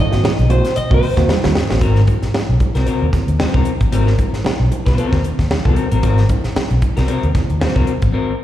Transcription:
Already playing: tine electric piano G#2 D#3
0.00 clean electric guitar D#5
0.11 tine electric piano A#3 C4 F#4, muted fingered electric bass stroke, snare, closed hi-hat
0.24 tine electric piano G#2 D#3, muted fingered electric bass stroke, snare, high conga
0.39 fingered electric bass B1, closed hi-hat
0.50 tine electric piano A#3 C4 F#4, clean electric guitar C5, closed hi-hat, muted conga
0.65 tine electric piano C4 F#4, snare, closed hi-hat
0.76 clean electric guitar D#5, muted fingered electric bass stroke, closed hi-hat
0.91 fingered electric bass C2, tine electric piano A#3 C4 F#4, clean electric guitar C5, kick
1.02 tine electric piano G#2 D#3, open hi-hat
1.17 fingered electric bass D#2, tine electric piano A#3 C4 F#4, kick, snare, closed hi-hat
1.29 muted fingered electric bass stroke, snare, high conga
1.43 fingered electric bass D#2, tine electric piano A#3 C4 F#4, snare, high conga
1.55 tine electric piano G#2 D#3, snare
1.69 fingered electric bass A1, tine electric piano A#3 C4 F#4, snare
1.81 fingered electric bass G#1, clean electric guitar C4 F#4 A#4, kick, closed hi-hat, muted conga
1.96 snare, closed hi-hat
2.07 kick, closed hi-hat, muted conga
2.22 muted fingered electric bass stroke, snare, closed hi-hat
2.34 snare, high conga
2.49 fingered electric bass B1
2.60 kick, closed hi-hat, muted conga
2.75 fingered electric bass C2, clean electric guitar C4 F#4 A#4, snare, closed hi-hat
2.86 clean electric guitar C4 F#4 A#4, muted fingered electric bass stroke, closed hi-hat
3.02 fingered electric bass D#2
3.13 kick, snare, closed hi-hat, muted conga, low conga
3.28 fingered electric bass D#2, closed hi-hat
3.39 clean electric guitar C4 F#4 C5, muted fingered electric bass stroke, snare, high conga
3.53 fingered electric bass C2, clean electric guitar C4 F#4 A#4, kick, high conga
3.65 closed hi-hat
3.81 fingered electric bass A1, kick, closed hi-hat
3.92 fingered electric bass G#1, clean electric guitar C4 F#4 A#4, closed hi-hat, muted conga
4.07 snare
4.19 kick, closed hi-hat, muted conga
4.33 muted fingered electric bass stroke, snare, closed hi-hat
4.44 muted fingered electric bass stroke, snare, high conga
4.60 fingered electric bass B1
4.72 closed hi-hat, muted conga
4.86 fingered electric bass C2, clean electric guitar C4 F#4 C5, kick, snare, closed hi-hat
4.98 clean electric guitar C4 F#4 A#4, muted fingered electric bass stroke, closed hi-hat
5.13 fingered electric bass D#2, kick, snare, closed hi-hat
5.24 closed hi-hat, muted conga
5.39 fingered electric bass D#2, kick, snare, closed hi-hat
5.51 muted fingered electric bass stroke, snare, high conga
5.65 fingered electric bass C2, clean electric guitar C4 F#4 A#4, kick, high conga
5.76 closed hi-hat
5.92 fingered electric bass A1, clean electric guitar C4 F#4 A#4, closed hi-hat
6.03 fingered electric bass G#1, clean electric guitar C4 F#4 A#4, kick, closed hi-hat, muted conga
6.18 snare, closed hi-hat
6.29 kick, closed hi-hat, muted conga
6.44 muted fingered electric bass stroke, snare, closed hi-hat
6.56 muted fingered electric bass stroke, snare, high conga
6.70 fingered electric bass B1, closed hi-hat
6.82 kick, closed hi-hat, muted conga
6.97 fingered electric bass C2, clean electric guitar C4 F#4 A#4, snare, closed hi-hat
7.08 clean electric guitar C4 F#4 A#4, muted fingered electric bass stroke, closed hi-hat
7.23 fingered electric bass D#2, closed hi-hat
7.35 kick, snare, closed hi-hat, muted conga, low conga
7.50 fingered electric bass D#2, closed hi-hat
7.60 clean electric guitar C4 F#4 C5, muted fingered electric bass stroke, snare, high conga
7.75 fingered electric bass C2, clean electric guitar C4 F#4 A#4, kick, high conga
7.87 closed hi-hat
8.02 fingered electric bass A1, kick, closed hi-hat
8.12 clean electric guitar C4 F#4 A#4

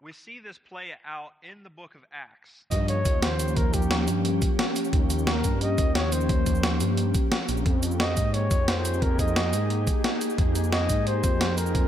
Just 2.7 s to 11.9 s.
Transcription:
Already playing: ambient pad F3 A#3 C#4 G4, flugelhorn D#5
2.71 detuned saw bass G2, kick, closed hi-hat, shaker
2.88 flugelhorn C#5, closed hi-hat
3.05 detuned saw bass D#2, kick, closed hi-hat, shaker
3.23 flugelhorn C5, snare, closed hi-hat
3.40 closed hi-hat, shaker
3.48 shaker
3.57 flugelhorn A#4, kick, closed hi-hat
3.74 flugelhorn G4, kick, closed hi-hat, shaker
3.82 shaker
3.91 snare, closed hi-hat
4.08 detuned saw bass G2, closed hi-hat, shaker
4.25 closed hi-hat
4.42 kick, closed hi-hat, shaker
4.59 snare, closed hi-hat
4.76 closed hi-hat, shaker
4.85 shaker
4.93 detuned saw bass D#2, kick, closed hi-hat
5.10 closed hi-hat, shaker
5.19 shaker
5.27 flugelhorn A#4, snare, closed hi-hat
5.44 detuned saw bass G2, kick, closed hi-hat, shaker
5.61 flugelhorn D#5, closed hi-hat
5.78 detuned saw bass D#2, kick, closed hi-hat, shaker
5.95 flugelhorn C#5, snare, closed hi-hat
6.12 flugelhorn C5, closed hi-hat, shaker
6.21 shaker
6.29 kick, closed hi-hat
6.46 kick, closed hi-hat, shaker
6.55 shaker
6.63 snare, closed hi-hat
6.80 detuned saw bass G2, closed hi-hat, shaker
6.97 closed hi-hat
7.15 kick, closed hi-hat, shaker
7.32 snare, closed hi-hat
7.49 detuned saw bass A#1, closed hi-hat, shaker
7.57 shaker
7.66 detuned saw bass F2, ambient pad A#3 D#4 G4 G#4, kick, closed hi-hat
7.83 closed hi-hat, shaker
7.91 shaker
8.00 flugelhorn D#5, snare, closed hi-hat
8.17 detuned saw bass G#2, kick, closed hi-hat, shaker
8.34 flugelhorn C#5, closed hi-hat
8.51 detuned saw bass F2, kick, closed hi-hat, shaker
8.68 flugelhorn C5, snare, closed hi-hat
8.85 closed hi-hat, shaker
8.94 shaker
9.02 flugelhorn A#4, kick, closed hi-hat
9.19 flugelhorn D#5, kick, closed hi-hat, shaker
9.28 shaker
9.36 snare, closed hi-hat
9.53 detuned saw bass G#2, closed hi-hat, shaker
9.70 closed hi-hat
9.87 kick, closed hi-hat, shaker
10.04 snare, closed hi-hat
10.21 closed hi-hat, shaker
10.30 shaker
10.38 detuned saw bass F2, kick, closed hi-hat
10.55 closed hi-hat, shaker
10.64 shaker
10.73 flugelhorn D#5, snare, closed hi-hat
10.90 detuned saw bass G#2, kick, closed hi-hat, shaker
11.07 flugelhorn C5, closed hi-hat
11.24 detuned saw bass F2, kick, closed hi-hat, shaker
11.41 snare, closed hi-hat
11.58 flugelhorn A#4, closed hi-hat, shaker
11.66 shaker
11.75 kick, closed hi-hat

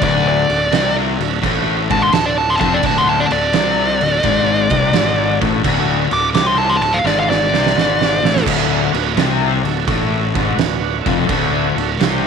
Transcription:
0.00 fingered electric bass D1, overdriven electric guitar D2, tonewheel organ D4 F#4 B4, lead electric guitar D5, kick, crash
0.28 lead electric guitar D5
0.48 fingered electric bass D1, overdriven electric guitar D2, tonewheel organ D4 F#4 A4, crash
0.71 fingered electric bass C2, overdriven electric guitar C3, tonewheel organ D4 F#4 A4, snare, crash
1.19 fingered electric bass D1, overdriven electric guitar D2, tonewheel organ D4 F#4 A4, crash
1.42 fingered electric bass A1, overdriven electric guitar A2, tonewheel organ D4 F#4 C5, kick, crash
1.88 fingered electric bass G#1, overdriven electric guitar G#2, tonewheel organ D4 F#4 A4, lead electric guitar A5, kick, crash
2.02 lead electric guitar C6
2.12 fingered electric bass D1, overdriven electric guitar D2, tonewheel organ D4 F#4 A4, lead electric guitar A5, snare, crash
2.26 lead electric guitar D5
2.38 lead electric guitar A5
2.50 lead electric guitar C6
2.60 fingered electric bass F1, overdriven electric guitar F2, tonewheel organ D4 F#4 A4, lead electric guitar A5, kick, crash
2.74 lead electric guitar D5
2.83 fingered electric bass D1, overdriven electric guitar D2, tonewheel organ D4 F#4 B4, lead electric guitar A5, kick, crash
2.98 lead electric guitar C6
3.09 lead electric guitar A5
3.20 lead electric guitar D5
3.29 fingered electric bass D1, overdriven electric guitar D2, tonewheel organ D4 F#4 A4, lead electric guitar D5, crash
3.53 fingered electric bass C2, overdriven electric guitar C3, tonewheel organ D4 F#4 A4, snare, crash
3.99 fingered electric bass D1, overdriven electric guitar D2, tonewheel organ D4 F#4 A4, crash
4.22 fingered electric bass G#1, overdriven electric guitar G#2, tonewheel organ D4 F#4 C5, kick, crash
4.70 fingered electric bass C2, overdriven electric guitar C3, tonewheel organ D4 F#4 B4, kick, crash
4.93 fingered electric bass G#1, overdriven electric guitar G#2, tonewheel organ D4 F#4 A4, snare, crash
5.41 fingered electric bass A1, overdriven electric guitar A2, tonewheel organ D4 F#4 A4, kick, crash
5.64 fingered electric bass D1, overdriven electric guitar D2, tonewheel organ D4 F#4 A4, kick, crash
6.11 fingered electric bass D1, overdriven electric guitar D2, tonewheel organ D4 F#4 A4, lead electric guitar D6, crash
6.34 fingered electric bass C2, overdriven electric guitar C3, tonewheel organ D4 F#4 A4, lead electric guitar D6, snare, crash
6.47 lead electric guitar C6
6.58 lead electric guitar A5
6.70 lead electric guitar C6
6.81 fingered electric bass D1, overdriven electric guitar D2, tonewheel organ D4 F#4 A4, lead electric guitar A5, crash
6.94 lead electric guitar F5
7.04 fingered electric bass G#1, overdriven electric guitar G#2, tonewheel organ D4 F#4 A4, lead electric guitar D5, snare
7.20 lead electric guitar F5
7.30 lead electric guitar D5, snare
7.51 fingered electric bass C2, overdriven electric guitar C3, tonewheel organ D4 F#4 C5, snare
7.66 snare
7.74 fingered electric bass G#1, overdriven electric guitar G#2, tonewheel organ D4 F#4 B4, snare
8.02 snare
8.22 fingered electric bass A1, overdriven electric guitar A2, tonewheel organ D4 F#4 A4, snare
8.36 snare
8.45 fingered electric bass D1, overdriven electric guitar D2, tonewheel organ D4 F#4 A4, kick, crash
8.91 fingered electric bass D1, overdriven electric guitar D2, tonewheel organ D4 F#4 B4, crash
9.14 fingered electric bass C2, overdriven electric guitar C3, tonewheel organ D4 F#4 A4, snare, crash
9.63 fingered electric bass D1, overdriven electric guitar D2, tonewheel organ D4 F#4 A4, crash
9.87 fingered electric bass A1, overdriven electric guitar A2, tonewheel organ D4 F#4 A4, kick, crash
10.34 fingered electric bass G#1, overdriven electric guitar G#2, tonewheel organ D4 F#4 A4, kick, crash
10.53 tonewheel organ D4 F#4 B4
10.57 fingered electric bass D1, overdriven electric guitar D2, snare, crash
11.02 tonewheel organ D4 F#4 A4
11.06 fingered electric bass F1, overdriven electric guitar F2, kick, crash
11.26 fingered electric bass D1, overdriven electric guitar D2, tonewheel organ D4 F#4 A4, kick, crash
11.74 fingered electric bass D1, overdriven electric guitar D2, tonewheel organ D4 F#4 A4, crash
11.98 fingered electric bass C2, overdriven electric guitar C3, tonewheel organ D4 F#4 C5, snare, crash

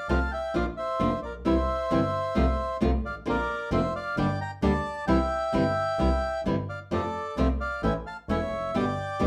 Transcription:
0.09 double bass C2, nylon-string guitar C3 F3 A3 C4 F4, bandoneon F5 A5
0.32 bandoneon E5 G5
0.54 double bass A#1, nylon-string guitar F3 A#3 D4 F4, bandoneon D5 F5
0.77 bandoneon C5 E5
0.99 double bass F1, nylon-string guitar F3 A#3 D4 F4
1.23 double bass A#1, bandoneon A#4 D5
1.45 double bass C2, nylon-string guitar C3 E3 G3 C4 E4, bandoneon C5 E5
1.90 double bass G1, nylon-string guitar C3 E3 G3 C4 E4
2.35 double bass C2, nylon-string guitar C3 F3 A3 C4 F4
2.81 double bass C2, nylon-string guitar C3 F3 A3 C4 F4
3.04 double bass G#1, bandoneon D5 F5
3.26 double bass A#1, nylon-string guitar D3 A#3 C4 F4, bandoneon A#4 D5
3.71 double bass F1, nylon-string guitar D3 A#3 C4 F4, bandoneon C5 E5
3.96 bandoneon D5 F5
4.17 double bass G1, nylon-string guitar D3 G3 A#3 D4 G4, bandoneon D5 G5
4.41 bandoneon G5 A#5
4.62 double bass D2, nylon-string guitar D3 G3 A#3 D4 G4, bandoneon D5 A5
5.07 double bass C2, nylon-string guitar C3 E3 G3 C4 E4, bandoneon E5 G5
5.53 double bass G1, nylon-string guitar C3 E3 G3 C4 E4
5.99 double bass C2, nylon-string guitar C3 E3 G3 C4 E4
6.45 double bass G1, nylon-string guitar C3 E3 G3 C4 E4
6.69 bandoneon D5 F5
6.91 double bass F2, nylon-string guitar C3 F3 A3 C4 F4, bandoneon A4 D5
7.37 double bass C2, nylon-string guitar C3 F3 A3 C4 F4, bandoneon C5 E5
7.61 bandoneon D5 F5
7.83 double bass A1, nylon-string guitar E3 A3 C#4 E4, bandoneon E5 G5
8.06 bandoneon F5 A5
8.29 double bass E1, nylon-string guitar E3 A3 C#4 E4, bandoneon C#5 E5
8.52 double bass F1
8.74 double bass G1, nylon-string guitar B2 D3 G3 B3 G4, bandoneon D5 G5
9.19 double bass D2, nylon-string guitar B2 D3 G3 B3 G4

